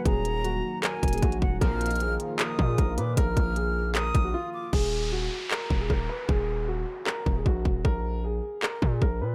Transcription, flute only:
\new Staff \with { instrumentName = "Flute" } { \time 4/4 \key ees \minor \tempo 4 = 154 bes''2 aes''4. ges''8 | f'''2 ees'''4. d'''8 | f'''2 ees'''4. d'''8 | r1 |
r1 | r1 | }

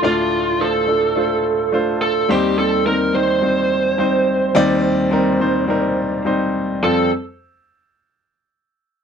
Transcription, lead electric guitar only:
\new Staff \with { instrumentName = "Lead electric guitar" } { \time 4/4 \key f \mixolydian \tempo 4 = 106 f'4 a'2~ a'8 a'8 | g'8 a'8 bes'8 c''2~ c''8~ | c''2. r4 | a'8 r2. r8 | }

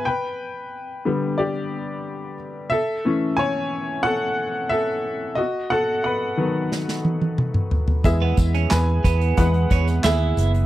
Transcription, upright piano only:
<<
  \new Staff \with { instrumentName = "Upright piano" } { \time 4/4 \key e \major \tempo 4 = 90 <b' g''>2 <g' d''>4. r8 | <a' e''>4 <cis'' gis''>4 <a' fis''>4 <a' e''>4 | <fis' dis''>8 <a' fis''>8 <b' fis''>2~ <b' fis''>8 r8 | <gis' e''>4 <b' gis''>4 <b' fis''>4 <gis' e''>4 | }
  \new Staff \with { instrumentName = "Upright piano" } { \clef bass \time 4/4 \key e \major r4. <d g b>8 r2 | r8 <e a cis'>8 r2. | r4. <dis fis b>2~ <dis fis b>8 | <gis b e'>2 <e gis b>8 r4. | }
>>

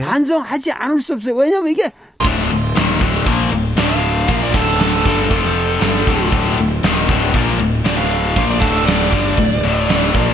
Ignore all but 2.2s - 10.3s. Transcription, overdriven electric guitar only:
\new Staff \with { instrumentName = "Overdriven electric guitar" } { \clef bass \time 4/4 \key d \minor \tempo 4 = 118 <d, a, d>8 <d, a,>8 <ees, bes, ees>8 <d, a, d>8 <bes, f bes>8 <d, a,>8 <d, a, d>4 | <bes, f bes>8 <d, a, d>4 <g, d g>8 <f, c f>4 <g, d g>8 <d, a, d>8 | <d, a, d>8 <d, a,>8 <ees, bes, ees>8 <d, a, d>8 <bes, f bes>8 <d, a,>8 <d, a, d>4 | <bes, f bes>8 <d, a, d>4 <g, d g>8 <d, a,>8 <d, a, d>4 <bes, f bes>8 | }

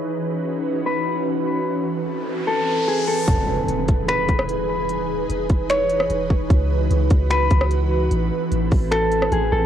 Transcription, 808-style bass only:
\new Staff \with { instrumentName = "808-style bass" } { \clef bass \time 4/4 \key e \major \tempo 4 = 149 r1 | r1 | e,,4 e,,8 e,,4 e,,4.~ | e,,4 e,,8 e,,4. e,,8 e,,8 |
cis,4 cis,8 cis,4 cis,4. | a,,8 r8 a,,8 a,,4. a,,8 a,,8 | }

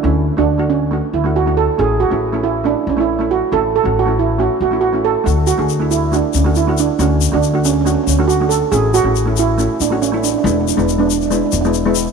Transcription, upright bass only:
\new Staff \with { instrumentName = "Upright bass" } { \clef bass \time 4/4 \key a \major \tempo 4 = 138 d,8. d,4.~ d,16 d,4. | a,,8. a,,4.~ a,,16 a,,4. | a,,8. a,,4.~ a,,16 a,,4. | d,8. d,4.~ d,16 d,4. |
d,8. d,4.~ d,16 d,4. | a,,8. a,,4.~ a,,16 a,,4. | e,,8. e,,4.~ e,,16 e,,4. | }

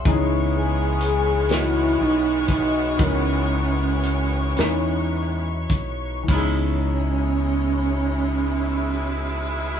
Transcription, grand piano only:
\new Staff \with { instrumentName = "Grand piano" } { \time 6/8 \key cis \minor \tempo 4. = 37 <e b cis' dis' gis'>4. <e b cis' fis' dis''>4. | <e b cis' dis' ais' b'>4. <e b cis' dis' b'>4. | <e b cis' dis' gis'>2. | }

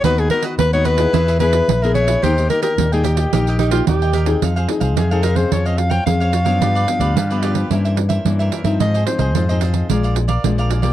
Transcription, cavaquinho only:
\new Staff \with { instrumentName = "Cavaquinho" } { \time 4/4 \key ees \mixolydian \tempo 4 = 110 <fis' b' dis'' fis''>8 <fis' b' dis'' fis''>16 <fis' b' dis'' fis''>16 r16 <b' dis'' fis''>16 <fis' b' dis'' fis''>16 <b' dis'' fis''>16 <e' gis' b' e''>16 <e' gis' b' e''>16 <e' gis' b' e''>8. <gis' b' e''>16 <e' gis' b' e''>16 <gis' b' e''>16 | <g' bes' ees'' g''>8 <g' bes' ees'' g''>16 <g' bes' ees'' g''>16 r16 <bes' ees'' g''>16 <g' bes' ees'' g''>16 <bes' ees'' g''>16 <g' bes' ees'' g''>16 <g' bes' ees'' g''>16 <g' bes' ees'' g''>8. <bes' ees'' g''>16 <g' bes' ees'' g''>16 <bes' ees'' g''>16 | \key f \minor <ees' aes' c'' f''>16 <aes' c'' f''>16 r16 <aes' c'' f''>16 <ees' aes' c'' f''>16 <aes' c'' f''>16 <ees' aes' c'' f''>8 <f' c'' des'' f''>16 <c'' des'' f''>16 r16 <c'' des'' f''>8 <c'' des'' f''>16 <f' c'' des'' f''>16 <c'' des'' f''>16 | <f' g' b' d''>16 <g' b' d''>16 r16 <g' b' d''>16 <f' g' b' d''>16 <g' b' d''>16 <f' g' b' d''>8 <e' bes' c'' e''>16 <bes' c'' e''>16 r16 <bes' c'' e''>8 <bes' c'' e''>16 <e' bes' c'' e''>16 <bes' c'' e''>16 |
<f' aes' c'' ees''>16 <aes' c'' ees''>16 r16 <aes' c'' ees''>16 <f' aes' c'' ees''>16 <aes' c'' ees''>16 <f' aes' c'' ees''>8 <aes' bes' d'' f''>16 <bes' d'' f''>16 r16 <bes' d'' f''>8 <bes' d'' f''>16 <aes' bes' d'' f''>16 <bes' d'' f''>16 | }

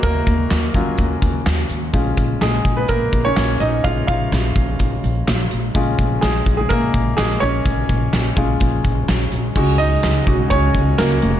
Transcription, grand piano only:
\new Staff \with { instrumentName = "Grand piano" } { \time 4/4 \key bes \phrygian \tempo 4 = 126 << { <bes bes'>2.~ <bes bes'>8 r8 | r4 <aes aes'>8. <ces' ces''>16 <bes bes'>8. <des' des''>8. <ees' ees''>8 | f''8 <f' f''>2 r4. | r4 <aes aes'>8. <aes aes'>16 <bes bes'>4 <aes aes'>8 <des' des''>8~ |
<des' des''>2. r4 | r8 <ees' ees''>4. <des' des''>4 <bes bes'>4 | } \\ { r4. <ges des' f'>4. r4 | <aes des' f'>8 r2. r8 | <aes des' f'>4. r2 r8 | <aes des' f'>1 |
r4. <aes des' f'>2~ <aes des' f'>8 | <aes des' ges'>8 r4 <aes des' ges'>8 r2 | } >> }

